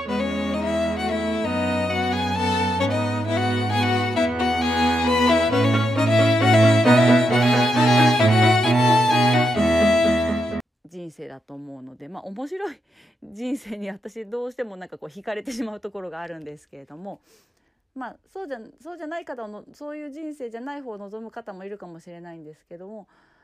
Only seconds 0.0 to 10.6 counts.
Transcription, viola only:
0, 0, Header, 1, 2, 480
1, 0, Start_track
1, 0, Key_signature, 4, "major"
1, 0, Tempo, 450789
1, 97, Time_signature, 3, 2, 24, 8
1, 9214, Tempo, 467654
1, 11216, End_track
2, 0, Start_track
2, 0, Title_t, "Viola"
2, 0, Program_c, 0, 41
2, 94, Note_on_c, 0, 56, 81
2, 1060, Note_on_c, 0, 57, 72
2, 1076, Note_off_c, 0, 56, 0
2, 1542, Note_on_c, 0, 59, 82
2, 1558, Note_off_c, 0, 57, 0
2, 2024, Note_off_c, 0, 59, 0
2, 2031, Note_on_c, 0, 59, 72
2, 2502, Note_off_c, 0, 59, 0
2, 2509, Note_on_c, 0, 59, 72
2, 2980, Note_off_c, 0, 59, 0
2, 2988, Note_on_c, 0, 59, 75
2, 3461, Note_off_c, 0, 59, 0
2, 3475, Note_on_c, 0, 59, 77
2, 3947, Note_off_c, 0, 59, 0
2, 3957, Note_on_c, 0, 59, 78
2, 4426, Note_off_c, 0, 59, 0
2, 4431, Note_on_c, 0, 59, 85
2, 4904, Note_off_c, 0, 59, 0
2, 4910, Note_on_c, 0, 59, 85
2, 5379, Note_off_c, 0, 59, 0
2, 5386, Note_on_c, 0, 59, 83
2, 5861, Note_off_c, 0, 59, 0
2, 5871, Note_on_c, 0, 61, 93
2, 5956, Note_off_c, 0, 61, 0
2, 6107, Note_on_c, 0, 61, 98
2, 6192, Note_off_c, 0, 61, 0
2, 6349, Note_on_c, 0, 61, 89
2, 6434, Note_off_c, 0, 61, 0
2, 6590, Note_on_c, 0, 61, 90
2, 6675, Note_off_c, 0, 61, 0
2, 6823, Note_on_c, 0, 61, 94
2, 6908, Note_off_c, 0, 61, 0
2, 7059, Note_on_c, 0, 61, 90
2, 7144, Note_off_c, 0, 61, 0
2, 7297, Note_on_c, 0, 59, 117
2, 7383, Note_off_c, 0, 59, 0
2, 7537, Note_on_c, 0, 59, 101
2, 7622, Note_off_c, 0, 59, 0
2, 7780, Note_on_c, 0, 59, 97
2, 7865, Note_off_c, 0, 59, 0
2, 8017, Note_on_c, 0, 59, 100
2, 8103, Note_off_c, 0, 59, 0
2, 8257, Note_on_c, 0, 63, 96
2, 8342, Note_off_c, 0, 63, 0
2, 8495, Note_on_c, 0, 63, 96
2, 8580, Note_off_c, 0, 63, 0
2, 8729, Note_on_c, 0, 64, 113
2, 8814, Note_off_c, 0, 64, 0
2, 8967, Note_on_c, 0, 64, 99
2, 9052, Note_off_c, 0, 64, 0
2, 9205, Note_on_c, 0, 64, 93
2, 9288, Note_off_c, 0, 64, 0
2, 9439, Note_on_c, 0, 64, 82
2, 9521, Note_off_c, 0, 64, 0
2, 9678, Note_on_c, 0, 63, 74
2, 9760, Note_off_c, 0, 63, 0
2, 9912, Note_on_c, 0, 63, 72
2, 9994, Note_off_c, 0, 63, 0
2, 10148, Note_on_c, 0, 56, 89
2, 10230, Note_off_c, 0, 56, 0
2, 10395, Note_on_c, 0, 56, 87
2, 10477, Note_off_c, 0, 56, 0
2, 10643, Note_on_c, 0, 56, 83
2, 10725, Note_off_c, 0, 56, 0
2, 10884, Note_on_c, 0, 56, 73
2, 10966, Note_off_c, 0, 56, 0
2, 11124, Note_on_c, 0, 56, 70
2, 11206, Note_off_c, 0, 56, 0
2, 11216, End_track
0, 0, End_of_file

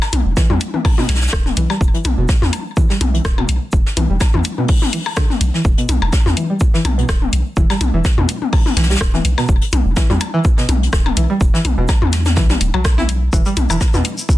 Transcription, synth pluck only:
0, 0, Header, 1, 2, 480
1, 0, Start_track
1, 0, Key_signature, 1, "minor"
1, 0, Tempo, 480000
1, 1809, Time_signature, 4, 2, 24, 8
1, 14377, End_track
2, 0, Start_track
2, 0, Title_t, "Synth pluck"
2, 0, Program_c, 0, 84
2, 368, Note_on_c, 0, 52, 86
2, 463, Note_off_c, 0, 52, 0
2, 499, Note_on_c, 0, 55, 76
2, 531, Note_off_c, 0, 55, 0
2, 739, Note_on_c, 0, 52, 75
2, 771, Note_off_c, 0, 52, 0
2, 979, Note_on_c, 0, 47, 97
2, 1058, Note_off_c, 0, 47, 0
2, 1569, Note_on_c, 0, 52, 75
2, 1664, Note_off_c, 0, 52, 0
2, 1700, Note_on_c, 0, 55, 76
2, 1732, Note_off_c, 0, 55, 0
2, 1940, Note_on_c, 0, 52, 78
2, 1971, Note_off_c, 0, 52, 0
2, 2180, Note_on_c, 0, 47, 104
2, 2258, Note_off_c, 0, 47, 0
2, 2769, Note_on_c, 0, 52, 83
2, 2864, Note_off_c, 0, 52, 0
2, 2900, Note_on_c, 0, 55, 74
2, 2932, Note_off_c, 0, 55, 0
2, 3140, Note_on_c, 0, 52, 76
2, 3172, Note_off_c, 0, 52, 0
2, 3380, Note_on_c, 0, 47, 100
2, 3458, Note_off_c, 0, 47, 0
2, 3969, Note_on_c, 0, 52, 73
2, 4064, Note_off_c, 0, 52, 0
2, 4100, Note_on_c, 0, 55, 77
2, 4131, Note_off_c, 0, 55, 0
2, 4340, Note_on_c, 0, 52, 74
2, 4371, Note_off_c, 0, 52, 0
2, 4580, Note_on_c, 0, 47, 102
2, 4659, Note_off_c, 0, 47, 0
2, 4929, Note_on_c, 0, 52, 76
2, 4967, Note_off_c, 0, 52, 0
2, 5169, Note_on_c, 0, 50, 100
2, 5232, Note_off_c, 0, 50, 0
2, 5540, Note_on_c, 0, 52, 77
2, 5618, Note_off_c, 0, 52, 0
2, 5780, Note_on_c, 0, 47, 99
2, 5859, Note_off_c, 0, 47, 0
2, 6369, Note_on_c, 0, 52, 78
2, 6463, Note_off_c, 0, 52, 0
2, 6500, Note_on_c, 0, 55, 77
2, 6531, Note_off_c, 0, 55, 0
2, 6739, Note_on_c, 0, 52, 98
2, 6792, Note_off_c, 0, 52, 0
2, 6979, Note_on_c, 0, 47, 103
2, 7058, Note_off_c, 0, 47, 0
2, 7568, Note_on_c, 0, 52, 84
2, 7663, Note_off_c, 0, 52, 0
2, 7699, Note_on_c, 0, 55, 77
2, 7731, Note_off_c, 0, 55, 0
2, 7939, Note_on_c, 0, 52, 101
2, 7992, Note_off_c, 0, 52, 0
2, 8179, Note_on_c, 0, 47, 101
2, 8258, Note_off_c, 0, 47, 0
2, 8768, Note_on_c, 0, 52, 79
2, 8863, Note_off_c, 0, 52, 0
2, 8899, Note_on_c, 0, 55, 75
2, 8931, Note_off_c, 0, 55, 0
2, 9139, Note_on_c, 0, 52, 101
2, 9192, Note_off_c, 0, 52, 0
2, 9378, Note_on_c, 0, 47, 103
2, 9458, Note_off_c, 0, 47, 0
2, 9967, Note_on_c, 0, 52, 83
2, 10063, Note_off_c, 0, 52, 0
2, 10099, Note_on_c, 0, 55, 76
2, 10131, Note_off_c, 0, 55, 0
2, 10339, Note_on_c, 0, 52, 105
2, 10392, Note_off_c, 0, 52, 0
2, 10579, Note_on_c, 0, 47, 97
2, 10658, Note_off_c, 0, 47, 0
2, 11168, Note_on_c, 0, 52, 75
2, 11263, Note_off_c, 0, 52, 0
2, 11299, Note_on_c, 0, 55, 80
2, 11331, Note_off_c, 0, 55, 0
2, 11539, Note_on_c, 0, 52, 102
2, 11592, Note_off_c, 0, 52, 0
2, 11779, Note_on_c, 0, 47, 102
2, 11858, Note_off_c, 0, 47, 0
2, 12369, Note_on_c, 0, 52, 84
2, 12464, Note_off_c, 0, 52, 0
2, 12500, Note_on_c, 0, 55, 77
2, 12531, Note_off_c, 0, 55, 0
2, 12740, Note_on_c, 0, 54, 100
2, 12792, Note_off_c, 0, 54, 0
2, 12980, Note_on_c, 0, 64, 99
2, 13032, Note_off_c, 0, 64, 0
2, 13329, Note_on_c, 0, 52, 81
2, 13423, Note_off_c, 0, 52, 0
2, 13459, Note_on_c, 0, 55, 79
2, 13491, Note_off_c, 0, 55, 0
2, 13700, Note_on_c, 0, 52, 101
2, 13752, Note_off_c, 0, 52, 0
2, 13940, Note_on_c, 0, 47, 98
2, 14019, Note_off_c, 0, 47, 0
2, 14377, End_track
0, 0, End_of_file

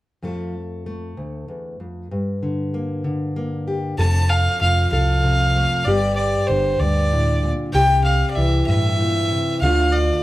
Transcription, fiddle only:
0, 0, Header, 1, 2, 480
1, 0, Start_track
1, 0, Tempo, 626305
1, 172, Time_signature, 6, 3, 24, 8
1, 7836, End_track
2, 0, Start_track
2, 0, Title_t, "Fiddle"
2, 0, Program_c, 0, 110
2, 3051, Note_on_c, 0, 81, 83
2, 3291, Note_on_c, 0, 77, 77
2, 3302, Note_off_c, 0, 81, 0
2, 3528, Note_off_c, 0, 77, 0
2, 3533, Note_on_c, 0, 77, 73
2, 3757, Note_off_c, 0, 77, 0
2, 3769, Note_on_c, 0, 77, 81
2, 4483, Note_on_c, 0, 74, 80
2, 4495, Note_off_c, 0, 77, 0
2, 4712, Note_off_c, 0, 74, 0
2, 4717, Note_on_c, 0, 74, 71
2, 4962, Note_on_c, 0, 72, 68
2, 4973, Note_off_c, 0, 74, 0
2, 5207, Note_on_c, 0, 74, 78
2, 5219, Note_off_c, 0, 72, 0
2, 5751, Note_off_c, 0, 74, 0
2, 5924, Note_on_c, 0, 79, 83
2, 6152, Note_off_c, 0, 79, 0
2, 6161, Note_on_c, 0, 77, 73
2, 6340, Note_off_c, 0, 77, 0
2, 6364, Note_on_c, 0, 74, 47
2, 6403, Note_on_c, 0, 76, 72
2, 6415, Note_off_c, 0, 74, 0
2, 6635, Note_off_c, 0, 76, 0
2, 6640, Note_on_c, 0, 76, 84
2, 7336, Note_off_c, 0, 76, 0
2, 7365, Note_on_c, 0, 77, 75
2, 7602, Note_on_c, 0, 74, 67
2, 7614, Note_off_c, 0, 77, 0
2, 7836, Note_off_c, 0, 74, 0
2, 7836, End_track
0, 0, End_of_file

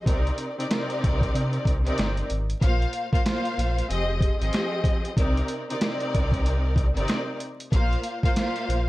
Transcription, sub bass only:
0, 0, Header, 1, 2, 480
1, 0, Start_track
1, 0, Tempo, 638298
1, 48, Time_signature, 4, 2, 24, 8
1, 6682, End_track
2, 0, Start_track
2, 0, Title_t, "Sub bass"
2, 0, Program_c, 0, 38
2, 49, Note_on_c, 0, 36, 102
2, 231, Note_off_c, 0, 36, 0
2, 784, Note_on_c, 0, 36, 92
2, 960, Note_off_c, 0, 36, 0
2, 1010, Note_on_c, 0, 48, 109
2, 1192, Note_off_c, 0, 48, 0
2, 1246, Note_on_c, 0, 36, 97
2, 1429, Note_off_c, 0, 36, 0
2, 1492, Note_on_c, 0, 31, 92
2, 1673, Note_off_c, 0, 31, 0
2, 1732, Note_on_c, 0, 32, 91
2, 1913, Note_off_c, 0, 32, 0
2, 1968, Note_on_c, 0, 34, 108
2, 2150, Note_off_c, 0, 34, 0
2, 2691, Note_on_c, 0, 34, 94
2, 2872, Note_off_c, 0, 34, 0
2, 2931, Note_on_c, 0, 29, 116
2, 3223, Note_off_c, 0, 29, 0
2, 3317, Note_on_c, 0, 32, 97
2, 3387, Note_off_c, 0, 32, 0
2, 3888, Note_on_c, 0, 36, 110
2, 4071, Note_off_c, 0, 36, 0
2, 4623, Note_on_c, 0, 36, 95
2, 5211, Note_off_c, 0, 36, 0
2, 5237, Note_on_c, 0, 31, 92
2, 5307, Note_off_c, 0, 31, 0
2, 5807, Note_on_c, 0, 34, 106
2, 5990, Note_off_c, 0, 34, 0
2, 6532, Note_on_c, 0, 34, 94
2, 6682, Note_off_c, 0, 34, 0
2, 6682, End_track
0, 0, End_of_file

